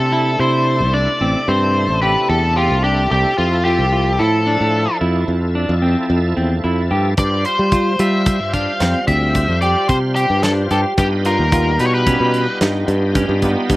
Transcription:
Already playing: tonewheel organ C3 A3 D4 E4, lead electric guitar A4
0.00 fingered electric bass C3
0.12 clean electric guitar E4
0.39 fingered electric bass C3, clean electric guitar E4, lead electric guitar C5
0.80 fingered electric bass C2
0.94 clean electric guitar D4, lead electric guitar D5
1.21 fingered electric bass A1, clean electric guitar C4
1.48 fingered electric bass G2, clean electric guitar C4, lead electric guitar C5
1.89 fingered electric bass A1
2.02 clean electric guitar G4, lead electric guitar B4
2.29 fingered electric bass E2, lead electric guitar A4
2.56 lead electric guitar F4, clean electric guitar G4
2.70 fingered electric bass C2
2.84 clean electric guitar D4, lead electric guitar G4
3.11 fingered electric bass C2, lead electric guitar G4, clean electric guitar G4
3.37 fingered electric bass F2, tonewheel organ F3 E4 A4, lead electric guitar F4
3.65 clean electric guitar F4, lead electric guitar G4
3.79 fingered electric bass C2
3.92 clean electric guitar F4
4.19 fingered electric bass A2, clean electric guitar E4, lead electric guitar A4
4.47 clean electric guitar D4
4.60 fingered electric bass A2
5.01 fingered electric bass F2, clean electric guitar E4
5.28 fingered electric bass F2
5.55 clean electric guitar D4
5.69 fingered electric bass F2
5.82 clean electric guitar C4
6.10 fingered electric bass F2
6.37 fingered electric bass E2, clean electric guitar C4
6.64 fingered electric bass F2, clean electric guitar E4
6.91 fingered electric bass G2, clean electric guitar G4
7.17 fingered electric bass G2, tonewheel organ G3 F4 C5, lead electric guitar D5, kick, closed hi-hat
7.45 lead electric guitar C5, closed hi-hat
7.59 fingered electric bass G3
7.72 clean electric guitar F4, kick, closed hi-hat
7.99 fingered electric bass G3, clean electric guitar F4, lead electric guitar E5, closed hi-hat
8.26 kick, closed hi-hat
8.40 fingered electric bass G2
8.53 clean electric guitar D4, lead electric guitar F5, kick, closed hi-hat
8.80 fingered electric bass F2, clean electric guitar C4, snare, closed hi-hat
9.07 fingered electric bass D2, clean electric guitar C4, lead electric guitar E5, kick, closed hi-hat
9.35 kick, closed hi-hat
9.48 fingered electric bass F2
9.61 clean electric guitar G4, lead electric guitar D5, closed hi-hat
9.89 fingered electric bass C3, lead electric guitar C5, kick, closed hi-hat
10.16 lead electric guitar G4, clean electric guitar G4, closed hi-hat
10.30 fingered electric bass G2
10.43 clean electric guitar D4, lead electric guitar A4, snare, closed hi-hat
10.71 fingered electric bass G2, clean electric guitar G4, lead electric guitar A4, closed hi-hat
10.97 fingered electric bass G2, tonewheel organ G3 B3 D#4 F4 G4, lead electric guitar G4, kick, closed hi-hat
11.25 clean electric guitar F4, lead electric guitar A#4, closed hi-hat
11.39 fingered electric bass D#2
11.52 clean electric guitar F4, kick, closed hi-hat
11.80 fingered electric bass B2, clean electric guitar D#4, lead electric guitar B4, snare, closed hi-hat
11.87 lead electric guitar C#5
11.95 lead electric guitar B4
12.07 clean electric guitar C#4, kick, closed hi-hat
12.20 fingered electric bass B2
12.34 closed hi-hat
12.61 fingered electric bass G2, clean electric guitar D#4, snare, closed hi-hat
12.88 fingered electric bass G2, closed hi-hat
13.15 clean electric guitar C#4, kick, closed hi-hat
13.29 fingered electric bass G2
13.42 clean electric guitar B3, kick, closed hi-hat
13.70 fingered electric bass G2, kick, closed hi-hat

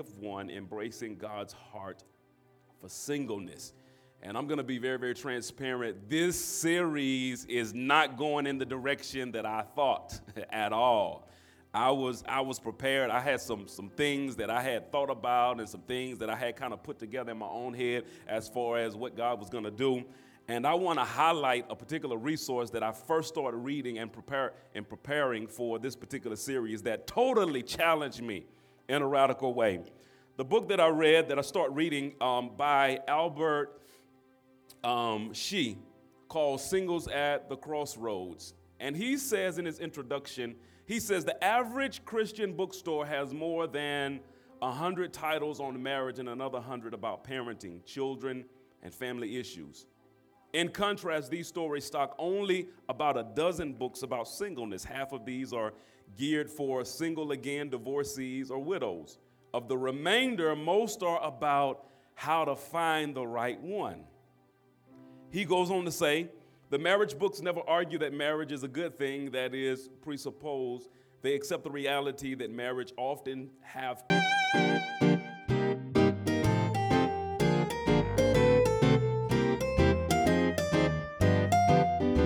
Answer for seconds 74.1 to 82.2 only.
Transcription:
Already playing: violin G5
74.54 steel-string acoustic guitar D3 F3 A#3 D4 G4
75.01 steel-string acoustic guitar D3 F3 A#3 D4 G4
75.48 upright bass C3, steel-string acoustic guitar C3 G3 A#3 D#4 G4
75.95 upright bass G2, steel-string acoustic guitar C3 G3 A#3 D#4 G4
76.26 steel-string acoustic guitar A#3 D#4 G4 A#4
76.42 upright bass A2, steel-string acoustic guitar C3 F3 C4 D#4 A4
76.74 steel-string acoustic guitar G4
76.90 upright bass F2, steel-string acoustic guitar C3 F3 C4 D#4 A4
77.39 upright bass D2, steel-string acoustic guitar D3 F3 A#3 D4 G#4
77.70 steel-string acoustic guitar A#4
77.86 upright bass G1, steel-string acoustic guitar D3 F3 A#3 D4 G#4
78.17 steel-string acoustic guitar A#3 D4 G#4 C5
78.33 upright bass A1, steel-string acoustic guitar D3 A3 C4 F#4 A4 B4
78.65 steel-string acoustic guitar A4
78.82 upright bass B1, steel-string acoustic guitar D3 A3 C4 F#4 A4
79.30 upright bass C2, steel-string acoustic guitar C3 G3 A#3 E4 G4 A#4
79.61 steel-string acoustic guitar C5
79.77 upright bass E2, steel-string acoustic guitar C3 G3 A#3 E4 G4
80.09 steel-string acoustic guitar A#3 E4 G4 F5
80.24 upright bass F2, steel-string acoustic guitar F3 C4 D#4 G#4 D#5
80.58 steel-string acoustic guitar D5
80.72 upright bass D#2, steel-string acoustic guitar F3 C4 D#4 G#4
81.03 muted upright bass stroke
81.20 upright bass G2, steel-string acoustic guitar D3 F3 B3 D4 G4 D#5
81.52 steel-string acoustic guitar F5
81.68 upright bass F2, steel-string acoustic guitar D3 F3 B3 D4 G4
82.00 steel-string acoustic guitar B3 D4 G4
82.15 upright bass D#2, steel-string acoustic guitar D3 F3 B3 D4 G4

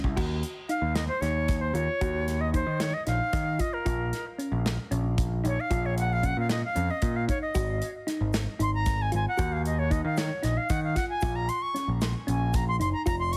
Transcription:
0.04 picked electric bass C2, kick
0.16 picked electric bass D#2, synth arpeggio sound F#4, kick, crash
0.43 closed hi-hat
0.69 synth arpeggio sound D#4, flute F5, closed hi-hat
0.82 picked electric bass D#2
0.95 flute D#5, snare, closed hi-hat
1.08 flute C5
1.21 picked electric bass D#2, synth arpeggio sound D#4, flute C#5, snare, closed hi-hat
1.48 kick, snare, closed hi-hat
1.61 flute C5
1.74 picked electric bass D#2, synth arpeggio sound F4, flute C#5, closed hi-hat
2.01 picked electric bass D#2, synth arpeggio sound F#4, kick, closed hi-hat
2.28 snare, closed hi-hat
2.41 flute D#5
2.54 synth arpeggio sound D#4, flute C5, kick, closed hi-hat
2.67 picked electric bass D#3
2.80 flute C#5, snare, closed hi-hat
2.94 flute D#5
3.07 picked electric bass A#1, synth arpeggio sound D#4, flute F5, snare, closed hi-hat
3.33 picked electric bass D#3, kick, snare, closed hi-hat
3.59 synth arpeggio sound F4, flute D#5, kick, closed hi-hat
3.73 flute A#4
3.85 picked electric bass A#1, synth arpeggio sound F4, kick, closed hi-hat
4.13 snare, closed hi-hat
4.38 synth arpeggio sound C#4, closed hi-hat
4.52 picked electric bass A#1
4.66 snare, closed hi-hat
4.91 picked electric bass A#1, synth arpeggio sound C#4, closed hi-hat
5.18 kick, closed hi-hat
5.44 picked electric bass A#1, synth arpeggio sound D#4, flute C#5, closed hi-hat
5.60 flute F5
5.70 picked electric bass A#1, synth arpeggio sound F4, kick, closed hi-hat
5.86 flute C#5
5.98 flute F#5, closed hi-hat
6.13 flute F5
6.23 synth arpeggio sound C#4, flute F#5, kick, closed hi-hat
6.37 picked electric bass A#2, flute F5
6.49 flute D#5, snare, closed hi-hat
6.65 flute F5
6.75 picked electric bass F2, synth arpeggio sound C#4, closed hi-hat
6.91 flute D#5
7.02 picked electric bass A#2, kick, closed hi-hat
7.16 flute F5
7.28 synth arpeggio sound D#4, flute C#5, kick, closed hi-hat
7.42 flute D#5
7.55 picked electric bass G#1, synth arpeggio sound F#4, kick, closed hi-hat, shaker
7.82 closed hi-hat
8.07 synth arpeggio sound D#4, snare, closed hi-hat
8.21 picked electric bass G#1
8.33 snare, closed hi-hat, shaker
8.59 picked electric bass G#1, synth arpeggio sound D#4, flute C6, closed hi-hat
8.74 flute A#5
8.86 kick, snare, closed hi-hat, shaker
9.02 flute G#5
9.12 picked electric bass G#1, synth arpeggio sound F4, flute G#5, closed hi-hat
9.28 flute F#5
9.37 picked electric bass D#2, synth arpeggio sound F#4, kick, closed hi-hat, shaker
9.52 flute F5
9.65 flute D#5, closed hi-hat
9.79 flute C#5
9.90 synth arpeggio sound D#4, flute D#5, kick, closed hi-hat
10.05 picked electric bass D#3, flute F5
10.17 flute C#5, snare, closed hi-hat, shaker
10.43 picked electric bass A#1, synth arpeggio sound D#4, flute D#5, snare, closed hi-hat
10.57 flute F5
10.69 picked electric bass D#3, flute F#5, kick, closed hi-hat, shaker
10.84 flute F5
10.96 synth arpeggio sound F4, flute F#5, kick, snare, closed hi-hat
11.09 flute G#5
11.21 picked electric bass A#1, synth arpeggio sound F4, kick, closed hi-hat, shaker
11.36 flute A#5
11.49 flute C6, closed hi-hat
11.62 flute C#6
11.74 synth arpeggio sound C#4, snare, closed hi-hat
11.88 picked electric bass A#1
12.01 snare, closed hi-hat, shaker
12.27 picked electric bass A#1, synth arpeggio sound C#4, flute G#5, closed hi-hat
12.53 flute A#5, kick, closed hi-hat, shaker
12.68 flute C6
12.80 picked electric bass F#1, synth arpeggio sound D#4, flute C6, closed hi-hat
12.93 flute A#5
13.06 picked electric bass F1, synth arpeggio sound F4, flute A#5, kick, closed hi-hat, shaker
13.19 flute C6
13.32 flute C#6, closed hi-hat

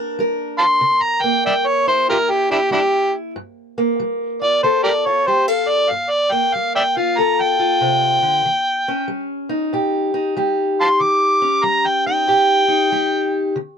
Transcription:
Already playing: steel-string acoustic guitar G2 A#3 D4 A#4
0.19 steel-string acoustic guitar G3 A#4
0.58 harmonica F5 A5 C6
0.81 steel-string acoustic guitar C#3
1.02 harmonica A#5
1.22 steel-string acoustic guitar A#3, harmonica G5
1.46 steel-string acoustic guitar G3, harmonica D5 E5 G5
1.67 harmonica C#5
1.87 steel-string acoustic guitar E4, harmonica C5
2.09 steel-string acoustic guitar G2 E4, harmonica F4 G4 A#4
2.31 harmonica G4
2.51 harmonica D4 E4 G4, steel-string acoustic guitar E4
2.71 steel-string acoustic guitar G3 E4, harmonica D4 E4 G4
3.36 steel-string acoustic guitar G2
3.78 steel-string acoustic guitar A#3
4.00 steel-string acoustic guitar G3
4.42 steel-string acoustic guitar F4, harmonica D5
4.63 steel-string acoustic guitar D3 A4, harmonica C5
4.83 harmonica G4 A#4 D5
5.06 steel-string acoustic guitar F4, harmonica C#5
5.27 steel-string acoustic guitar G3 G4, harmonica C5
5.48 steel-string acoustic guitar A4, harmonica F5
5.69 harmonica D5
5.91 steel-string acoustic guitar G2, harmonica F5
6.10 harmonica D5
6.32 steel-string acoustic guitar A#3, harmonica G5
6.54 steel-string acoustic guitar G3, harmonica F5
6.75 harmonica D5 E5 G5
6.97 steel-string acoustic guitar F4, harmonica F5
7.18 steel-string acoustic guitar D3 A4, harmonica A#5
7.42 harmonica G5
7.59 steel-string acoustic guitar F4
7.81 steel-string acoustic guitar C3
8.22 steel-string acoustic guitar D3
8.45 steel-string acoustic guitar D#3
8.88 steel-string acoustic guitar C#4
9.08 steel-string acoustic guitar G3
9.49 steel-string acoustic guitar D#4
9.73 steel-string acoustic guitar A#2 G4
10.14 steel-string acoustic guitar D#4
10.37 steel-string acoustic guitar G3 G4
10.81 harmonica F5 A5 C6
11.00 steel-string acoustic guitar D#3, harmonica D6
11.42 steel-string acoustic guitar C#4
11.63 steel-string acoustic guitar G3, harmonica A#5
11.87 harmonica G5
12.07 steel-string acoustic guitar D#4, harmonica G5
12.28 steel-string acoustic guitar A#2 G4
12.68 steel-string acoustic guitar D#4
12.92 steel-string acoustic guitar G3 G4
13.56 steel-string acoustic guitar D3

